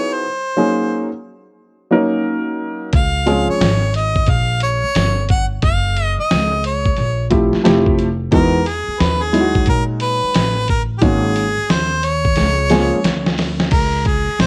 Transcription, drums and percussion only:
2.93 kick loud
2.93 closed hi-hat medium
3.27 closed hi-hat medium
3.61 snare loud
3.61 closed hi-hat medium
3.94 closed hi-hat medium
4.16 kick medium
4.27 kick medium
4.27 closed hi-hat medium
4.61 closed hi-hat medium
4.95 snare loud
4.95 closed hi-hat medium
5.29 kick medium
5.29 closed hi-hat medium
5.62 kick loud
5.62 closed hi-hat medium
5.97 closed hi-hat medium
6.31 snare loud
6.31 closed hi-hat medium
6.64 closed hi-hat medium
6.86 kick medium
6.97 closed hi-hat medium
7.31 kick medium
7.31 closed hi-hat medium
7.53 snare soft
7.65 snare loud
7.65 closed hi-hat medium
7.86 kick medium
7.99 closed hi-hat medium
8.32 kick loud
8.32 closed hi-hat medium
8.66 closed hi-hat medium
9.00 snare loud
9.00 closed hi-hat medium
9.34 closed hi-hat medium
9.55 kick medium
9.66 kick medium
9.66 closed hi-hat medium
10.00 closed hi-hat medium
10.35 snare loud
10.35 closed hi-hat loud
10.68 kick medium
10.68 closed hi-hat medium
11.02 kick loud
11.02 closed hi-hat loud
11.36 closed hi-hat medium
11.70 snare loud
11.70 closed hi-hat medium
12.03 closed hi-hat medium
12.25 kick medium
12.36 snare medium
12.36 closed hi-hat medium
12.70 snare medium
12.70 closed hi-hat medium
13.04 snare medium
13.04 closed hi-hat loud
13.26 snare medium
13.38 snare loud
13.38 open hi-hat soft
13.60 snare medium
13.71 kick loud
13.71 closed hi-hat medium
13.71 crash medium
14.05 kick medium
14.05 closed hi-hat medium
14.40 snare loud
14.40 closed hi-hat medium

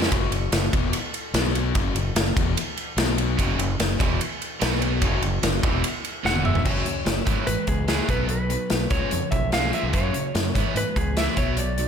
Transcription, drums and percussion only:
0.02 snare medium
0.12 kick loud
0.12 ride medium
0.32 ride medium
0.52 snare loud
0.52 ride medium
0.73 kick loud
0.73 ride medium
0.93 ride loud
1.14 ride medium
1.34 snare loud
1.34 ride medium
1.55 ride medium
1.75 kick loud
1.75 ride medium
1.96 ride medium
2.16 snare loud
2.16 ride medium
2.37 kick loud
2.37 ride medium
2.57 ride loud
2.77 ride medium
2.98 snare loud
2.98 ride medium
3.18 ride medium
3.39 kick medium
3.39 ride medium
3.59 ride medium
3.80 snare medium
3.80 ride medium
4.00 kick loud
4.00 ride medium
4.21 ride loud
4.42 ride medium
4.61 snare loud
4.61 ride medium
4.82 ride medium
5.02 kick loud
5.02 ride medium
5.22 ride medium
5.43 snare loud
5.43 ride medium
5.63 kick loud
5.63 ride medium
5.84 ride loud
6.05 ride medium
6.25 snare medium
6.35 high tom medium
6.45 mid tom medium
6.55 floor tom loud
6.65 kick loud
6.65 crash medium
6.86 closed hi-hat medium
7.06 snare medium
7.06 closed hi-hat medium
7.27 kick loud
7.27 closed hi-hat medium
7.47 closed hi-hat medium
7.67 kick medium
7.67 closed hi-hat medium
7.88 snare loud
7.88 closed hi-hat medium
8.09 kick medium
8.09 closed hi-hat medium
8.29 closed hi-hat medium
8.50 closed hi-hat medium
8.70 snare medium
8.70 closed hi-hat medium
8.90 kick loud
8.90 closed hi-hat medium
9.11 closed hi-hat medium
9.32 kick medium
9.32 closed hi-hat soft
9.52 snare medium
9.52 closed hi-hat medium
9.73 closed hi-hat medium
9.93 kick medium
9.93 closed hi-hat medium
10.14 closed hi-hat medium
10.35 snare medium
10.35 closed hi-hat medium
10.55 kick medium
10.55 closed hi-hat medium
10.76 closed hi-hat medium
10.96 kick medium
10.96 closed hi-hat medium
11.17 snare medium
11.17 closed hi-hat medium
11.37 kick medium
11.37 closed hi-hat medium
11.57 closed hi-hat medium
11.78 closed hi-hat medium

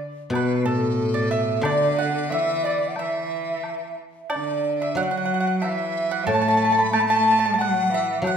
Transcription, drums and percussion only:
0.33 high woodblock medium
1.63 high woodblock medium
2.30 low woodblock soft
2.96 high woodblock medium
3.63 high woodblock soft
4.30 high woodblock medium
5.62 high woodblock medium
6.93 high woodblock medium
8.24 high woodblock medium

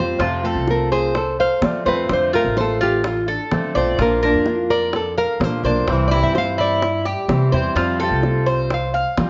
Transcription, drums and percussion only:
0.20 high bongo medium
0.68 high bongo medium
1.15 high bongo medium
1.62 high bongo medium
1.62 low bongo medium
2.10 high bongo medium
2.57 high bongo medium
2.81 high bongo soft
3.04 high bongo medium
3.28 high bongo soft
3.52 high bongo medium
3.52 low bongo medium
3.76 high bongo soft
3.99 high bongo medium
4.46 high bongo medium
4.93 high bongo medium
5.41 high bongo medium
5.41 low bongo medium
5.88 high bongo medium
6.35 high bongo medium
6.59 high bongo soft
6.83 high bongo medium
7.05 high bongo soft
7.29 high bongo medium
7.29 low bongo medium
7.53 high bongo soft
7.77 high bongo medium
8.23 high bongo medium
8.70 high bongo medium
9.17 high bongo medium
9.17 low bongo medium

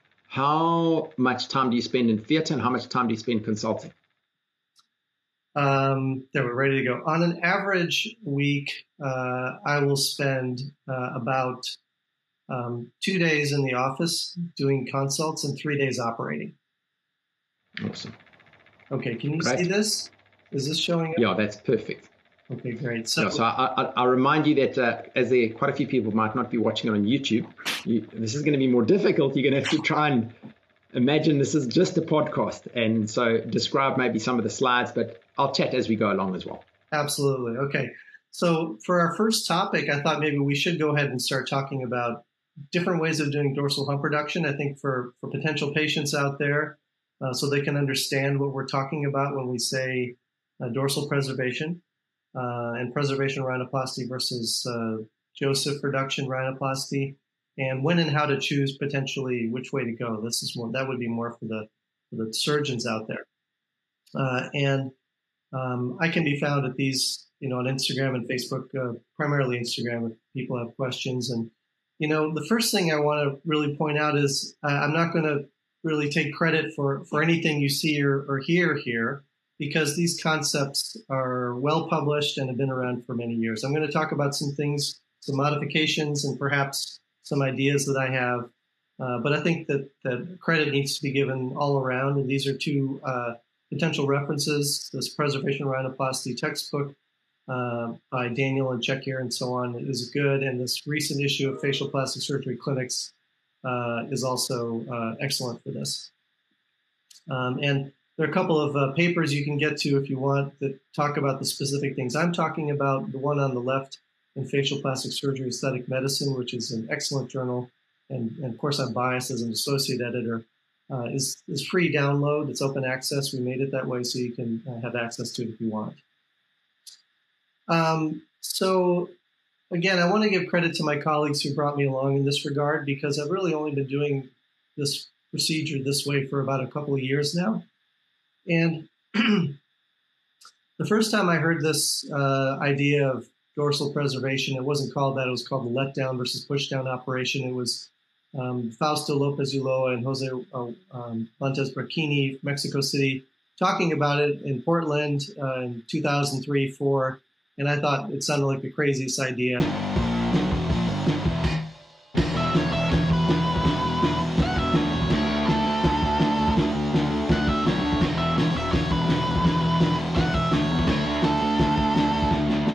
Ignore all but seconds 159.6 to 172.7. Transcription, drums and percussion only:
159.96 kick loud
159.96 open hi-hat medium
160.33 snare loud
160.33 open hi-hat medium
160.51 kick medium
160.70 kick loud
160.70 open hi-hat medium
161.06 snare loud
161.06 open hi-hat medium
161.25 kick loud
161.44 kick loud
161.44 crash loud
162.17 kick loud
162.17 snare loud
162.17 crash loud
162.54 snare loud
162.54 open hi-hat medium
162.92 kick loud
162.92 snare loud
162.92 open hi-hat medium
163.10 kick medium
163.28 snare loud
163.28 open hi-hat medium
163.56 kick medium
163.65 kick loud
163.65 snare loud
163.65 open hi-hat medium
164.02 snare loud
164.02 open hi-hat medium
164.37 kick loud
164.37 snare loud
164.37 open hi-hat medium
164.56 kick medium
164.73 snare loud
164.73 open hi-hat medium
165.02 kick medium
165.10 kick loud
165.10 snare loud
165.10 crash loud
165.48 snare loud
165.48 open hi-hat medium
165.83 kick loud
165.83 snare loud
165.83 open hi-hat medium
166.02 kick medium
166.19 snare loud
166.19 open hi-hat medium
166.48 kick medium
166.57 kick loud
166.57 snare loud
166.57 open hi-hat medium
166.94 snare loud
166.94 open hi-hat medium
167.29 kick loud
167.29 snare loud
167.29 open hi-hat medium
167.47 kick medium
167.66 snare loud
167.66 open hi-hat medium
167.92 kick medium
168.01 kick loud
168.01 snare loud
168.01 crash loud
168.38 snare loud
168.38 open hi-hat medium
168.73 kick loud
168.73 snare loud
168.73 open hi-hat medium
168.91 kick medium
169.09 snare loud
169.09 open hi-hat medium
169.36 kick medium
169.45 kick loud
169.45 snare loud
169.45 open hi-hat medium
169.80 snare loud
169.80 open hi-hat medium
170.16 kick loud
170.16 snare loud
170.16 open hi-hat medium
170.34 kick medium
170.52 snare loud
170.52 open hi-hat medium
170.79 kick medium
170.87 kick loud
170.87 snare loud
170.87 crash loud
171.22 snare loud
171.22 open hi-hat medium
171.59 kick loud
171.59 snare loud
171.59 open hi-hat medium
171.78 kick medium
171.96 snare loud
171.96 open hi-hat medium
172.22 kick medium
172.31 kick medium
172.31 snare medium
172.49 snare medium
172.67 snare medium

